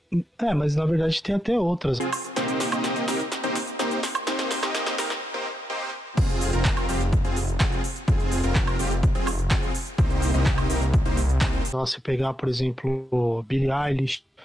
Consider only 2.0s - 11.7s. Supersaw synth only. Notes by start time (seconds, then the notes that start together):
2.36 A#3 C4 D#4 G4 C5
2.72 A#3 C4 D#4 G4 D#5
3.08 A#3 C4 D#4 G4 A#4
3.44 A#3 C4 D#4 G4 C5
3.79 A#3 C4 D#4 G4 C5
4.27 A#3 C4 D#4 G4 C5
4.63 A#3 C4 D#4 G4 D#5
4.98 A#3 C4 D#4 G4 A#4
5.34 A#3 C4 D#4 G4 C5
5.70 A#3 C4 D#4 G4 C5
6.17 C4 F4 G#4
6.53 C4 F4 A#4
6.89 C4 F4 G4
7.25 C4 F4 G#4
7.60 C4 F4 G#4
8.08 C4 F4 G#4
8.44 C4 F4 A#4
8.79 C4 F4 G4
9.15 C4 F4 G#4
9.51 C4 F4 G#4
9.98 A#3 C4 D#4 G4 C5
10.34 A#3 C4 D#4 G4 D#5
10.70 A#3 C4 D#4 G4 A#4
11.05 A#3 C4 D#4 G4 C5
11.41 A#3 C4 D#4 G4 C5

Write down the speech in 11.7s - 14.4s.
Ó, se pegar, por exemplo, Billie Eilish.